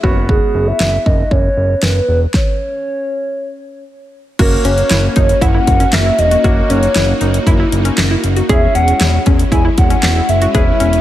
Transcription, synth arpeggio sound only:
4.39 F#4
4.65 C#4
4.90 E4
5.16 D#4
5.42 E4
5.55 E4
5.80 C#4
6.06 E4
6.31 F#4
6.44 F#4
6.70 C#4
6.96 E4
7.21 D#4
7.47 E4
7.60 E4
7.85 C#4
8.11 E4
8.37 F#4
8.49 G#4
8.75 C#4
9.01 E4
9.26 C#4
9.52 E4
9.65 E4
9.90 C#4
10.16 E4
10.42 F#4
10.55 G#4
10.80 C#4

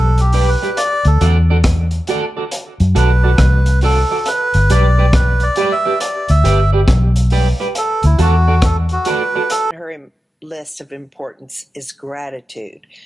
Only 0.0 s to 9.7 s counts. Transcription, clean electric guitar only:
0.34 G4 B4 D5
0.62 G4 B4 D5
1.21 F#4 A4 D5
1.50 F#4 A4 D5
2.08 F#4 A4 D5
2.37 F#4 A4 D5
2.95 F#4 A4 D5
3.23 F#4 A4 D5
3.83 F#4 A4 D5
4.11 F#4 A4 D5
4.70 G4 B4 D5
4.98 G4 B4 D5
5.57 G4 B4 D5
5.85 G4 B4 D5
6.44 G4 B4 D5
6.73 G4 B4 D5
7.32 G4 B4 D5
7.60 G4 B4 D5
8.19 F#4 A4 D5
8.48 F#4 A4 D5
9.06 F#4 A4 D5
9.35 F#4 A4 D5

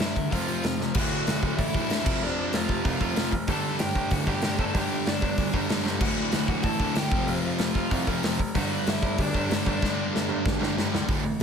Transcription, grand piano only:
0.00 G1
0.16 E1
0.32 F1
0.63 F1
0.79 F1
0.94 D1
1.27 D1
1.42 D1
1.58 A1
1.74 D1
1.88 D1
2.05 F1
2.21 F1
2.54 F1
2.69 F1
2.84 C2
3.01 F1
3.15 F1
3.32 F1
3.48 G1
3.79 G1
3.95 G1
4.11 D1
4.27 G1
4.43 G1
4.58 G1
4.74 G1
5.06 G1
5.22 G1
5.38 D1
5.53 G1
5.68 G1
5.84 G1
6.01 D1
6.32 D1
6.48 D1
6.64 A1
6.79 D1
6.95 D1
7.11 F1
7.26 F1
7.58 F1
7.75 F1
7.91 C2
8.06 F1
8.24 F1
8.40 F1
8.55 G1
8.87 G1
9.02 G1
9.18 D1
9.34 G1
9.50 G1
9.66 G1
9.82 G1
10.13 G1
10.28 G1
10.45 D1
10.60 G1
10.77 G1
10.93 C#2
11.08 D1
11.23 A1

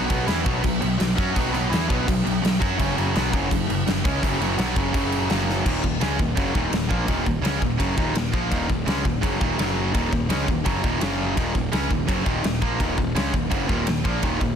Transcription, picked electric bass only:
0.11 B1
0.28 E2
0.46 B1
0.64 B1
0.83 B1
1.00 B1
1.18 F#2
1.36 B1
1.54 B1
1.72 E2
1.91 B1
2.08 B1
2.27 B1
2.43 B1
2.61 F#2
2.79 F#1
2.98 F#1
3.16 B1
3.33 F#1
3.52 F#1
3.70 F#1
3.87 F#1
4.05 C#2
4.24 F#1
4.39 F#1
4.58 B1
4.76 F#1
4.94 F#1
5.30 F#1
5.66 D#1
5.83 D#1
6.01 C#2
6.19 D#1
6.37 F#1
6.55 D#1
6.71 D#1
6.91 A#1
7.09 D#1
7.27 D#1
7.41 C#2
7.62 D#1
7.79 F#1
7.98 D#1
8.14 D#1
8.33 A#1
8.52 D#1
8.70 D#1
8.86 C#2
9.06 D#1
9.23 F#1
9.41 D#1
9.58 F#1
9.95 D#1
10.12 D#1
10.29 C#2
10.48 D#1
10.66 F#1
10.84 D#1
11.02 F#1
11.37 D#1
11.55 D#1
11.72 C#2
11.91 D#1
12.09 F#1
12.26 D#1
12.45 D#1
12.62 A#1
12.80 D#1
12.98 D#1
13.14 C#2
13.34 D#1
13.52 F#1
13.69 D#1
13.88 D#1
14.05 A#1
14.23 D#1

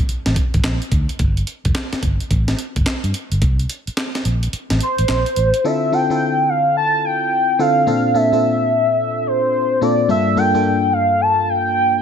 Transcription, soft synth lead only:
4.82 C5
5.66 E5
5.94 G5
6.49 F5
6.77 A5
7.05 G5
7.60 F5
8.16 E5
9.27 C5
9.82 D5
10.10 E5
10.38 G5
10.93 F5
11.21 A5
11.49 G5

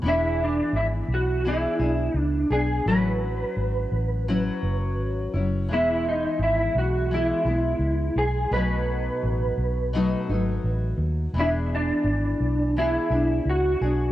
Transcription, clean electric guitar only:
0.08 E4
0.43 D4
0.76 E4
1.14 F#4
1.48 E4
2.18 D4
2.52 G#4
2.88 B4
5.73 E4
6.08 D#4
6.43 E4
6.78 F#4
7.14 E4
8.18 G#4
8.53 B4
11.40 E4
11.75 D4
12.78 E4
13.50 F#4

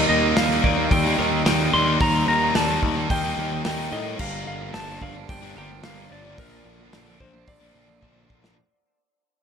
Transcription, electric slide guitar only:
0.09 D#5
0.37 F5
0.92 G5
1.47 G5
1.73 C6
2.01 A#5
2.28 A#5
2.56 A5
3.11 G5
3.66 G5
3.92 D#5
4.21 F5
4.47 F5
4.74 A5
5.02 F5
5.29 G5
5.58 G5
5.85 F5
6.12 D5
6.39 A#4
7.21 C5
7.48 D5

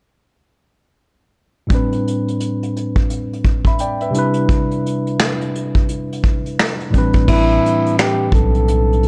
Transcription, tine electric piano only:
1.67 A2 G3 C4
1.73 D4 B4
3.67 E5 B5
3.80 D5 G5
4.02 B4 E5
4.11 C3 G3
4.15 D4 E4 B4
6.90 A2 E3 G3
6.95 C4 D4 B4
7.25 A2 E3 G3
7.30 C4 D4 B4

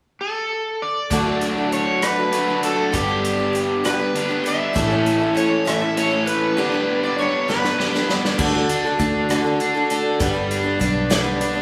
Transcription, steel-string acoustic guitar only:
1.10 D3 A3 D4 F#4 A4
1.26 D4 F#4 A4
1.57 D4 F#4 A4
1.72 A3 D4 F#4 A4
2.03 D3 A3 D4 F#4 A4
2.16 D4 F#4 A4
2.48 D4 F#4 A4
2.63 A3 D4 F#4 A4
2.92 G2 D3 G3 B3 D4 G4
3.08 G3 B3 D4 G4
3.38 G3 B3 D4 G4
3.53 G3 B3 D4 G4
3.84 G2 D3 G3 B3 D4 G4
3.99 G3 B3 D4 G4
4.29 G3 B3 D4 G4
4.44 G3 B3 D4 G4
4.73 A2 E3 A3 C#4 E4 A4
4.90 A3 C#4 E4 A4
5.20 A3 C#4 E4 A4
5.35 A3 C#4 E4 A4
5.65 A2 E3 A3 C#4 E4 A4
5.80 A3 C#4 E4 A4
6.10 A3 C#4 E4 A4
6.26 A3 C#4 E4 A4
6.57 G2 D3 G3 B3 D4 B4
6.72 G3 B3 D4 B4
7.03 G3 B3 D4 B4
7.18 G3 B3 D4 B4
7.48 G2 D3 G3 B3 D4 B4
7.63 G3 B3 D4 B4
7.93 G3 B3 D4 B4
8.09 G3 B3 D4 B4
8.38 D3 A3 D4 F#4 A4
8.54 D4 F#4 A4
8.84 D4 F#4 A4
8.99 A3 D4 F#4 A4
9.29 D3 A3 D4 F#4 A4
9.44 D4 F#4 A4
9.75 D4 F#4 A4
9.90 A3 D4 F#4 A4
10.20 G2 D3 G3 B3 D4 B4
10.33 G3 B3 D4 B4
10.63 G3 B3 D4 B4
10.79 G3 B3 D4 B4
11.10 G2 D3 G3 B3 D4 B4
11.24 G3 B3 D4 B4
11.53 G3 B3 D4 B4

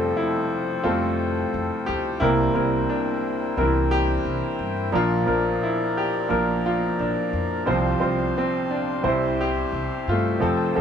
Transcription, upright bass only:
Already playing: F2
0.84 F2
1.54 F2
1.88 D2
2.21 C2
2.55 C2
3.57 C2
4.25 C2
4.59 G2
4.92 A#1
5.27 A#1
6.30 A#1
6.99 A#1
7.33 F2
7.67 C2
8.02 C2
9.04 C2
9.72 C2
10.07 G2
10.42 F2
10.77 F2

